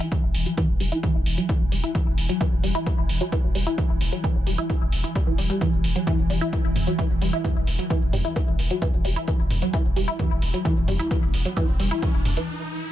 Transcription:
Already playing: synth drone E3
0.00 synth arpeggio sound E4, closed hi-hat
0.12 synth arpeggio sound E3, kick, closed hi-hat
0.23 sub bass E1
0.35 sub bass E1, open hi-hat
0.46 synth arpeggio sound F#3, closed hi-hat
0.57 synth arpeggio sound E3, kick, closed hi-hat
0.69 sub bass E1
0.80 sub bass E1, synth arpeggio sound G3, open hi-hat
0.92 synth arpeggio sound E4, closed hi-hat
1.03 synth arpeggio sound E3, kick, closed hi-hat
1.15 sub bass E1
1.26 sub bass E1, open hi-hat
1.38 synth arpeggio sound F#3, closed hi-hat
1.49 synth arpeggio sound E3, kick, closed hi-hat
1.60 sub bass E1
1.72 sub bass E1, synth arpeggio sound G3, open hi-hat
1.83 synth arpeggio sound E4, closed hi-hat
1.95 synth arpeggio sound E3, kick, closed hi-hat
2.06 sub bass E1
2.18 sub bass E1, open hi-hat
2.29 synth arpeggio sound F#3, closed hi-hat
2.41 synth arpeggio sound E3, kick, closed hi-hat
2.52 sub bass E1
2.64 sub bass E1, synth arpeggio sound G3, open hi-hat
2.75 synth arpeggio sound E4, closed hi-hat
2.86 synth arpeggio sound E3, kick, closed hi-hat
2.98 sub bass E1
3.09 sub bass E1, open hi-hat
3.21 synth arpeggio sound F#3, closed hi-hat
3.32 synth arpeggio sound E3, kick, closed hi-hat
3.44 sub bass E1
3.55 sub bass E1, synth arpeggio sound G3, open hi-hat
3.67 synth arpeggio sound E4, closed hi-hat
3.78 synth arpeggio sound E3, kick, closed hi-hat
3.90 sub bass E1
4.01 sub bass E1, open hi-hat
4.12 synth arpeggio sound F#3, closed hi-hat
4.24 synth arpeggio sound E3, kick, closed hi-hat
4.35 sub bass E1
4.47 sub bass E1, synth arpeggio sound G3, open hi-hat
4.58 synth arpeggio sound E4, closed hi-hat
4.70 synth arpeggio sound E3, kick, closed hi-hat
4.81 sub bass E1
4.92 sub bass E1, open hi-hat
5.04 synth arpeggio sound E4, closed hi-hat
5.15 synth arpeggio sound G3, kick, closed hi-hat
5.27 sub bass E1, synth arpeggio sound E3
5.38 sub bass E1, synth arpeggio sound G3, open hi-hat
5.50 synth arpeggio sound G3, closed hi-hat
5.61 synth arpeggio sound E3, kick, closed hi-hat, shaker
5.73 sub bass E1, shaker
5.84 sub bass E1, open hi-hat, shaker
5.96 synth arpeggio sound F#3, closed hi-hat, shaker
6.07 synth arpeggio sound E3, kick, closed hi-hat, mid tom, shaker
6.18 sub bass E1, shaker
6.30 sub bass E1, synth arpeggio sound G3, open hi-hat, shaker
6.41 synth arpeggio sound E4, closed hi-hat, shaker
6.53 synth arpeggio sound E3, kick, closed hi-hat, shaker
6.64 sub bass E1, shaker
6.76 sub bass E1, mid tom, open hi-hat, shaker
6.87 synth arpeggio sound F#3, closed hi-hat, shaker
6.99 synth arpeggio sound E3, kick, closed hi-hat, shaker
7.10 sub bass E1, shaker
7.21 sub bass E1, synth arpeggio sound G3, open hi-hat, shaker
7.33 synth arpeggio sound E4, closed hi-hat, shaker
7.44 synth arpeggio sound E3, kick, closed hi-hat, mid tom, shaker
7.56 sub bass E1, shaker
7.67 sub bass E1, open hi-hat, shaker
7.79 synth arpeggio sound F#3, closed hi-hat, shaker
7.90 synth arpeggio sound E3, kick, closed hi-hat, shaker
8.02 sub bass E1, shaker
8.13 sub bass E1, synth arpeggio sound G3, mid tom, open hi-hat, shaker
8.25 synth arpeggio sound E4, closed hi-hat, shaker
8.36 synth arpeggio sound E3, kick, closed hi-hat, shaker
8.47 sub bass E1, shaker
8.59 sub bass E1, open hi-hat, shaker
8.70 synth arpeggio sound F#3, closed hi-hat, shaker
8.82 synth arpeggio sound E3, kick, closed hi-hat, mid tom, shaker
8.93 sub bass E1, shaker
9.05 sub bass E1, synth arpeggio sound G3, open hi-hat, shaker
9.16 synth arpeggio sound E4, closed hi-hat, shaker
9.28 synth arpeggio sound E3, kick, closed hi-hat, riser, shaker
9.39 sub bass E1, shaker
9.51 sub bass E1, mid tom, open hi-hat, shaker
9.62 synth arpeggio sound F#3, closed hi-hat, shaker
9.73 synth arpeggio sound E3, kick, closed hi-hat, shaker
9.85 sub bass E1, shaker
9.96 sub bass E1, synth arpeggio sound G3, open hi-hat, shaker
10.08 synth arpeggio sound E4, closed hi-hat, shaker
10.19 synth arpeggio sound E3, kick, closed hi-hat, mid tom, shaker
10.31 sub bass E1, shaker
10.42 sub bass E1, open hi-hat, shaker
10.54 synth arpeggio sound F#3, closed hi-hat, shaker
10.65 synth arpeggio sound E3, kick, closed hi-hat, shaker
10.77 sub bass E1, shaker
10.88 sub bass E1, synth arpeggio sound G3, mid tom, open hi-hat, shaker
10.99 synth arpeggio sound E4, closed hi-hat, shaker
11.11 synth arpeggio sound E3, kick, closed hi-hat, shaker
11.22 sub bass E1, shaker
11.34 sub bass E1, open hi-hat, shaker
11.45 synth arpeggio sound F#3, closed hi-hat, shaker
11.57 synth arpeggio sound E3, kick, closed hi-hat, mid tom, shaker
11.68 sub bass E1, shaker
11.80 sub bass E1, synth arpeggio sound G3, open hi-hat, shaker
11.91 synth arpeggio sound E4, closed hi-hat, shaker
12.03 synth arpeggio sound E3, kick, closed hi-hat, shaker
12.14 sub bass E1, shaker
12.25 sub bass E1, mid tom, open hi-hat, shaker
12.37 synth arpeggio sound E3, closed hi-hat, shaker

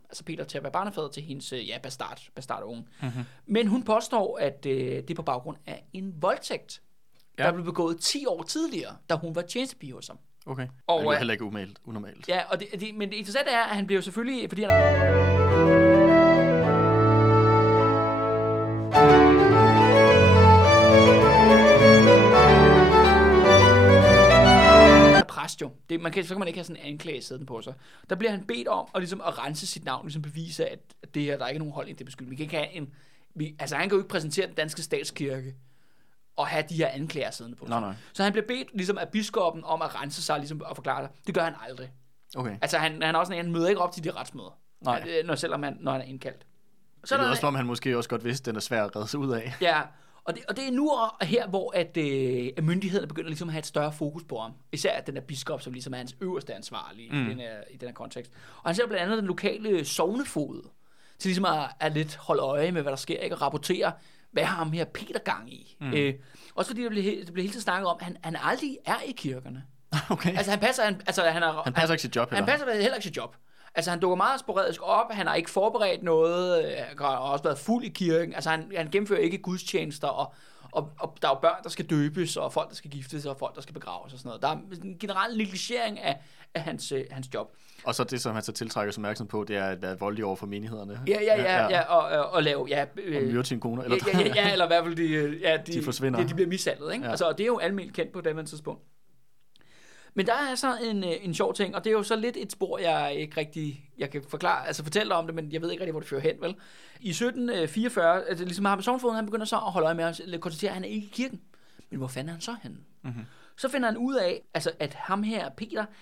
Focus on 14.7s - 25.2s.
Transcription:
Already playing: double bass section F#1, lute F#2 D4 A4, cello section F#2, viola section D4, violin section A4 E5, recorder E5
14.80 recorder D5, violin section D5
14.94 violin section C#5, recorder C#5
15.08 violin section B4, recorder B4
15.37 recorder A4, violin section A4
15.48 double bass section E1, cello section E2, lute B3 E4 G4, viola section E4, violin section G4 B4, recorder B4
15.52 lute E2
15.64 violin section C#5, recorder C#5
15.92 violin section D5, recorder D5
16.06 violin section E5, recorder E5
16.36 violin section C#5, recorder C#5
16.50 violin section B4, recorder B4
16.62 double bass section A1, lute A2 A3 D4 F#4, cello section A2, viola section D4, violin section F#4 A4, recorder A4
17.76 lute A3 C#4 E4, viola section C#4, violin section E4
18.91 double bass section D2, lute D3 A3 D4 F#4, cello section D3, viola section A3, violin section A4 A5
18.95 recorder A4
19.09 violin section F#4 F#5, recorder F#4
19.37 violin section G4 G5, recorder G4
19.51 double bass section A1, lute A2, cello section A2, viola section A3, recorder A4, violin section A4 A5
19.79 violin section B4 B5, recorder B4
19.93 violin section C#5 C#6, recorder C#5
20.07 double bass section F#1, lute F#2, cello section F#2, violin section B4 B5, recorder C#5
20.12 recorder B4
20.35 violin section A4 A5, recorder A4
20.63 double bass section A1, lute A2, cello section A2, viola section A3, violin section D5 D6, recorder D5
20.91 violin section C#5 C#6, recorder C#5
21.05 violin section B4 B5, recorder B4
21.18 double bass section C#2, lute C#3 A3 E4, violin section A4, recorder A4
21.22 cello section C#3, viola section A3, violin section A5
21.48 violin section C#5 C#6, recorder C#5
21.62 violin section D5 D6, recorder D5
21.75 double bass section A1, cello section A2, lute A2, viola section A3, violin section C#5 C#6, recorder C#5
22.04 viola section G3, violin section B4 B5, recorder B4
22.31 double bass section D2, cello section D3, lute D3 A3 D4 F#4, viola section F#3, violin section A4 A5, recorder A4
22.48 violin section G4 G5, recorder G4
22.76 violin section F#4 F#5, recorder F#4
22.90 double bass section D2, cello section D2, lute D2, viola section F#3, violin section A4 A5, recorder A4
23.03 violin section G4 G5, recorder G4
23.32 violin section F#4 F#5, recorder F#4
23.44 double bass section G1, cello section G2, viola section G3, lute D4 B4, violin section D5 D6, recorder D5
23.48 lute G2
23.59 violin section B4 B5, recorder B4
23.88 violin section C#5 C#6, recorder C#5
24.02 double bass section B1, lute B2, cello section B2, viola section G3, violin section D5 D6, recorder D5
24.30 violin section E5 E6, recorder E5
24.44 violin section F#5 F#6, recorder F#5
24.58 double bass section D2, cello section D3, lute D3, recorder E5, violin section E5 E6
24.86 recorder D5, violin section D5 D6
25.14 double bass section A1, lute A2, cello section A2, viola section G3, recorder G5, violin section G5 G6

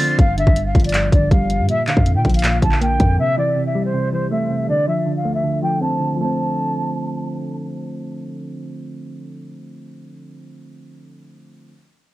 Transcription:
Already playing: pipe organ D3 A3 F4 C5, synth keys F3 A3 C4, flute A6
0.00 synth keys D3
0.19 808-style bass G1, synth keys G2, flute F5, kick, closed hi-hat
0.38 synth keys D3, flute E5, closed hi-hat
0.47 808-style bass G1, kick
0.56 synth keys G2, closed hi-hat
0.66 flute F5
0.75 808-style bass G1, synth keys F3, kick, closed hi-hat
0.80 closed hi-hat
0.84 flute D5, closed hi-hat
0.89 closed hi-hat
0.94 synth keys G2, clap, closed hi-hat
1.12 808-style bass G1, synth keys D3, flute D5, kick, closed hi-hat
1.31 808-style bass G1, synth keys G3, flute F5, kick, closed hi-hat
1.50 synth keys G2, closed hi-hat
1.59 808-style bass G2
1.69 synth keys A#2, flute E5, closed hi-hat
1.87 synth keys D3, flute F5, clap, closed hi-hat
1.97 808-style bass F2, kick
2.06 synth keys A#2, closed hi-hat
2.16 808-style bass A#2, flute G5
2.25 808-style bass A#1, synth keys F3, kick, closed hi-hat
2.30 closed hi-hat
2.34 flute F5, closed hi-hat
2.39 closed hi-hat
2.44 synth keys A#2, clap, closed hi-hat
2.62 808-style bass A#1, synth keys D3, flute A5, kick, closed hi-hat
2.72 clap
2.81 synth keys A#3, flute G5, closed hi-hat
3.00 808-style bass F2, synth keys A#2, kick, closed hi-hat
3.19 synth keys C3, flute E5
3.37 synth keys E3, flute D5
3.56 synth keys C3
3.66 flute E5
3.75 synth keys G3
3.84 flute C5
3.94 synth keys C3
4.12 synth keys E3, flute C5
4.31 synth keys A3, flute E5
4.50 synth keys C3
4.69 synth keys D3, flute D5
4.88 synth keys F3, flute E5
5.06 synth keys D3
5.16 flute F5
5.25 synth keys A3
5.34 flute E5
5.44 synth keys D3
5.62 synth keys F3, flute G5
5.81 synth keys C4, flute A5
6.00 synth keys D3
6.13 synth keys D3 F3
6.19 synth keys A3, flute A5
6.25 synth keys C4

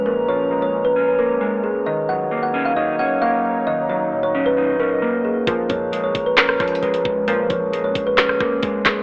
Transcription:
Already playing: clean electric guitar F3 G#3 C#4, ambient pad G#3 C#4 A#5
0.06 clean electric guitar A#2, kalimba A#4
0.28 clean electric guitar F3, kalimba C#5
0.51 clean electric guitar G#3
0.62 kalimba C#5
0.85 kalimba B4
0.96 clean electric guitar C#4
1.19 clean electric guitar A#3, kalimba A#4
1.41 clean electric guitar G#3
1.64 kalimba G#4
1.86 clean electric guitar D#3, ambient pad F#3 D#4 C#5, kalimba D#5
2.09 clean electric guitar F#3, kalimba F#5
2.31 clean electric guitar A#3
2.43 kalimba F#5
2.54 clean electric guitar C#4
2.65 kalimba F5
2.77 clean electric guitar D#4, kalimba D#5
2.99 clean electric guitar C#4, kalimba F#5
3.22 clean electric guitar A#3, kalimba F5
3.67 clean electric guitar D#3, ambient pad D#5, kalimba D#5
3.89 clean electric guitar F#3, kalimba C#5
4.12 clean electric guitar A#2
4.23 kalimba C#5
4.35 clean electric guitar C#4
4.46 kalimba B4
4.57 clean electric guitar D#4
4.80 clean electric guitar C#4, kalimba A#4
5.02 clean electric guitar A#3
5.25 kalimba G#4
5.47 808-style bass A#1, analog polysynth C#2 A#2 F3, clean electric guitar A#2, ambient pad G#3 C#4 A#5, kalimba A#4, kick, closed hi-hat
5.70 808-style bass F2, clean electric guitar F3, kalimba C#5, kick, closed hi-hat
5.92 clean electric guitar G#3, closed hi-hat
6.04 kalimba C#5
6.15 808-style bass A#1, kick, closed hi-hat
6.26 kalimba B4
6.37 clean electric guitar C#4, kalimba A#4, snare, clap, closed hi-hat
6.49 cross-stick
6.60 808-style bass A#1, clean electric guitar F3, kalimba C#5, kick, cross-stick, closed hi-hat
6.68 closed hi-hat
6.75 closed hi-hat
6.83 808-style bass A#1, clean electric guitar G#3, kalimba B4, closed hi-hat
6.94 closed hi-hat
7.05 808-style bass A#1, kick
7.28 analog polysynth C#2 A#2 F3, clean electric guitar A#2, ambient pad G#4, kalimba A#4, closed hi-hat
7.50 808-style bass A#1, clean electric guitar F3, kalimba C#5, kick, closed hi-hat
7.73 clean electric guitar G#3, closed hi-hat
7.84 kalimba C#5
7.95 808-style bass A#1, kick, closed hi-hat
8.07 kalimba B4
8.18 clean electric guitar C#4, snare, clap, closed hi-hat
8.29 cross-stick
8.40 808-style bass A#1, clean electric guitar A#3, kalimba A#4, kick, cross-stick
8.63 808-style bass A#1, clean electric guitar G#3, kick, closed hi-hat
8.85 808-style bass A#1, kalimba G#4, kick, snare, clap, closed hi-hat

